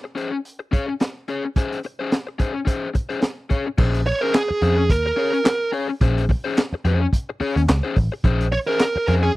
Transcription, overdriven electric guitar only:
0.04 muted overdriven electric guitar stroke
0.15 C#4 G#4 C5
0.32 muted overdriven electric guitar stroke
0.59 muted overdriven electric guitar stroke
0.71 C#4 G#4 C#5
0.88 muted overdriven electric guitar stroke
1.01 muted overdriven electric guitar stroke
1.28 C#4 G#4 C#5
1.44 muted overdriven electric guitar stroke
1.57 C#4 G#4 C5
1.85 muted overdriven electric guitar stroke
1.99 C#4 G#4 C5
2.27 muted overdriven electric guitar stroke
2.39 C#4 G#4 C5
2.54 muted overdriven electric guitar stroke
2.65 C#4 G#4 C5
2.94 muted overdriven electric guitar stroke
3.09 C#4 G#4 C5
3.21 muted overdriven electric guitar stroke
3.50 C#4 G#4 C#5
3.66 muted overdriven electric guitar stroke
3.78 C#4 G#4 C5
4.06 muted overdriven electric guitar stroke
4.21 C#4 G#4 C5
4.48 muted overdriven electric guitar stroke
4.62 C#4 G#4 C5
4.77 muted overdriven electric guitar stroke
5.06 muted overdriven electric guitar stroke
5.16 C#4 G#4 C#5
5.33 muted overdriven electric guitar stroke
5.44 muted overdriven electric guitar stroke
5.72 C#4 G#4 C#5
5.89 muted overdriven electric guitar stroke
6.01 C#4 G#4 C5
6.30 muted overdriven electric guitar stroke
6.44 C#4 G#4 C5
6.74 muted overdriven electric guitar stroke
6.85 C#4 G#4 C5
7.01 muted overdriven electric guitar stroke
7.29 muted overdriven electric guitar stroke
7.40 C#4 G#4 C#5
7.57 muted overdriven electric guitar stroke
7.69 muted overdriven electric guitar stroke
7.83 C#4 G#4 C5
7.97 muted overdriven electric guitar stroke
8.12 muted overdriven electric guitar stroke
8.24 C#4 G#4 C5
8.52 muted overdriven electric guitar stroke
8.68 C#4 G#4 C5
8.97 muted overdriven electric guitar stroke
9.08 C#4 G#4 C5
9.24 muted overdriven electric guitar stroke

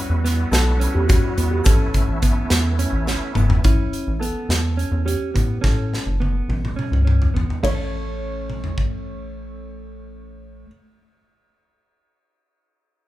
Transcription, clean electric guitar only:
Already playing: C#4
0.24 B3
0.80 C#4
1.09 C#4
1.38 B3
1.66 C#4
2.22 B3
2.79 C#4
3.08 C#4
3.36 B3
3.65 C#4
4.21 B3
4.77 C#4
5.06 C#4
5.34 B3
5.61 C#4
6.20 B3
6.76 C#4
7.05 C#4
7.34 B3
7.63 A3 C#4
7.71 E4 A4

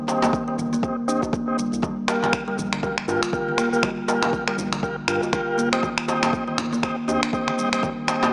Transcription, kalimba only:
0.23 A#3
0.48 D#3
0.73 A#3
1.08 D4
1.33 A#3
1.58 G3
1.83 G3
2.23 D3
2.48 G3
2.73 D3
3.08 F4
3.33 D3
3.58 A#3
3.83 G3
4.23 D3
4.48 G3
4.73 D3
5.08 F4
5.33 D3
5.58 A#3
5.83 D#3
6.23 A#3
6.48 D#3
6.73 A#3
7.08 D4
7.33 A#3
7.58 G3
7.83 D#3
8.23 A#3

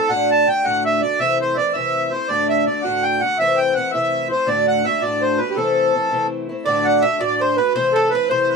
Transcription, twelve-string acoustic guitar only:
Already playing: C4
0.09 D2 A2 D3 A3 D4 F#4
0.47 D3 A3 D4 F#4
0.64 D2 A2 D3 A3 D4 F#4
1.02 D3 A3 D4 F#4
1.19 C3 E3 A3 C4 E4
1.57 E3 A3 C4 E4
1.75 C3 E3 A3 C4 E4
2.12 A3 C4 E4
2.29 D2 A2 D3 A3 D4 F#4
2.67 D3 A3 D4 F#4
2.84 D2 A2 D3 A3 D4 F#4
3.22 D3 A3 D4 F#4
3.39 C3 E3 A3 C4 E4
3.76 E3 A3 C4 E4
3.93 C3 E3 A3 C4 E4
4.30 A3 C4 E4
4.46 D2 A2 D3 A3 D4 F#4
4.84 D3 A3 D4 F#4
5.02 D2 A2 D3 A3 D4 F#4
5.40 D3 A3 D4 F#4
5.56 C3 E3 A3 C4 E4
5.94 E3 A3 C4 E4
6.11 C3 E3 A3 C4 E4
6.49 A3 C4 E4
6.66 D2 A2 D3 A3 D4 F#4
7.04 D3 A3 D4 F#4
7.20 D2 A2 D3 A3 D4 F#4
7.58 D3 A3 D4 F#4
7.75 C3 E3 A3 C4 E4
8.12 E3 A3 C4 E4
8.30 C3 E3 A3 C4 E4

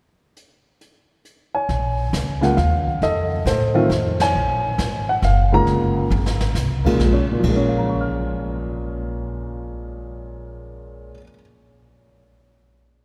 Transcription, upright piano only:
1.55 C#5 G#5
2.41 C#3 G#3 A#3 F4 F#5
2.57 F5
3.03 A4 D#5
3.47 A4 C5
3.74 D#3 A3 C4 F4
4.22 C#5 G#5
5.09 F#5
5.25 F5
5.52 C#3 G#3 A#3 F4 A#5
6.85 A#2 C#3 G#3 A#3 F4
6.96 F3
7.04 G#3
7.13 C#4
7.32 A#2
7.40 F3
7.44 F4
7.48 G#3 A#4
7.56 C#4 C#5
7.69 F5
7.78 A#5
7.89 C#6
8.01 F6

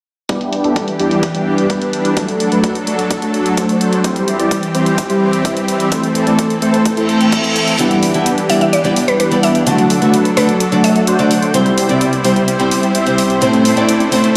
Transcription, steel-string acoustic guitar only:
7.79 E3 B3 E4 G4 D5
8.14 E3 B3 E4 G4 E5
8.49 E3 B3 E4 G4 D5
8.84 E3 B3 E4 G4 D5
9.31 E3 B3 E4 G4 D5
9.66 D3 A3 D4 F#4 D5
10.02 D3 A3 D4 F#4 E5
10.37 D3 A3 D4 F#4 D5
10.72 D3 A3 D4 F#4 D5
11.19 D3 A3 D4 F#4 D5
11.54 C3 G3 C4 E4 C5
11.89 C3 G3 C4 E4 D5
12.24 C3 G3 C4 E4 C5
12.59 C3 G3 C4 E4 C5
13.06 C3 G3 C4 E4 C5
13.41 A2 A3 C4 E4 C5
13.76 A2 A3 C4 E4 D5
14.11 A2 A3 C4 E4 C5

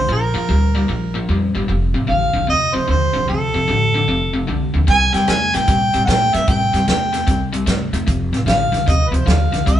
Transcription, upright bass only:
0.09 A#1
0.35 F2
0.49 D2
0.89 A#1
1.29 F2
1.55 G1
1.69 F1
1.94 A1
2.09 A1
2.35 C2
2.49 D#2
2.75 D2
2.89 D#2
3.16 C2
3.29 D2
3.55 C2
3.69 A1
4.07 F1
4.49 C2
4.75 D#2
4.88 C2
5.14 E2
5.28 E2
5.55 G2
5.68 A#2
5.94 A2
6.08 A#2
6.34 G2
6.48 A2
6.74 G2
6.87 E2
7.28 C2
7.67 G2
7.92 E2
8.07 F1
8.32 A1
8.46 A1
8.72 C2
8.87 D#2
9.11 D2
9.27 D#2
9.52 C2
9.67 C2

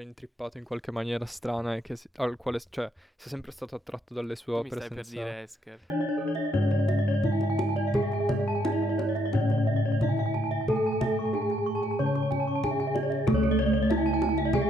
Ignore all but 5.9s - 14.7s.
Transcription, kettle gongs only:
Already playing: E4
6.54 G#2
7.25 D4
7.95 G#4
8.65 D4
9.34 A2
10.02 D4
10.68 A4
11.34 D4
12.00 C#3
12.64 D4
13.27 A4
13.32 C#2
13.91 D4

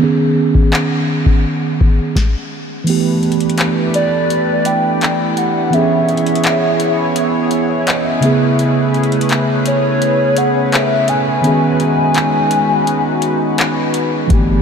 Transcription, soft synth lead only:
3.95 D5
4.66 G5
5.38 F#5
5.74 E5
9.67 C#5
10.38 F#5
10.74 E5
11.09 G#5

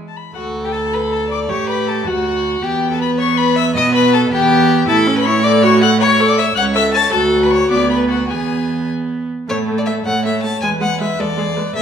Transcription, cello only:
Already playing: E2
0.35 D2
1.49 A2
2.06 D2
2.63 E2
3.76 B2
4.32 E2
4.88 A2
6.56 C#2
7.13 D2
7.72 D2
8.30 E2
9.49 A2
10.06 A2
10.62 E2
11.19 E2
11.75 A2

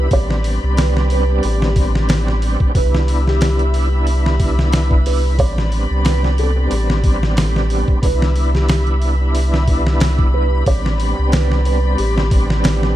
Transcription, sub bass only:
0.12 A1
0.63 C2
1.44 A1
2.75 C2
5.39 A1
5.90 C2
6.71 A1
8.03 C2
10.67 A1
11.19 C2
11.99 A1

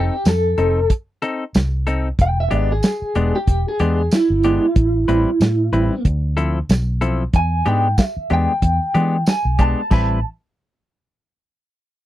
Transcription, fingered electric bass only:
0.26 F2
0.58 F1
1.55 C2
2.19 E1
2.52 G#1
3.02 muted fingered electric bass stroke
3.16 E1
3.48 E1
3.80 E2
4.30 G1
4.76 A1
5.09 A1
5.40 A2
5.72 A1
6.05 D2
6.69 B1
7.34 E2
7.66 G#2
8.17 muted fingered electric bass stroke
8.31 E2
8.62 E2
8.95 E3
9.45 B1
9.91 A1

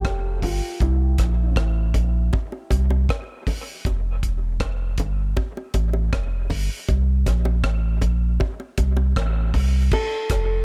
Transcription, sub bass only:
0.05 F1
0.43 G1
0.81 C2
1.19 A#1
1.56 A1
1.95 A#1
2.71 C2
3.85 F1
4.23 E1
4.60 F1
4.98 G1
5.74 A1
6.13 F1
6.51 G1
6.89 C2
7.27 A#1
7.64 A1
8.02 A#1
8.78 C2
9.17 A1
9.54 C2
10.30 F1

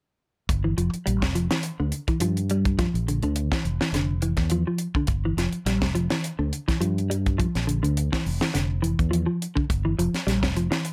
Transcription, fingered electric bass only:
0.49 G1
0.78 F1
0.94 muted fingered electric bass stroke
1.07 A#1
1.22 F1
1.80 D2
2.08 muted fingered electric bass stroke
2.20 G2
2.94 A#1
3.23 D2
3.65 F1
3.93 F1
4.37 E2
4.95 muted fingered electric bass stroke
5.08 G1
5.37 F1
5.52 muted fingered electric bass stroke
5.66 A#1
5.82 F1
6.39 D2
6.69 muted fingered electric bass stroke
6.81 G2
7.56 A#1
7.83 D2
8.26 F1
8.55 F1
8.99 E2
9.57 muted fingered electric bass stroke
9.70 G1
9.98 F1
10.27 A#1
10.43 F1

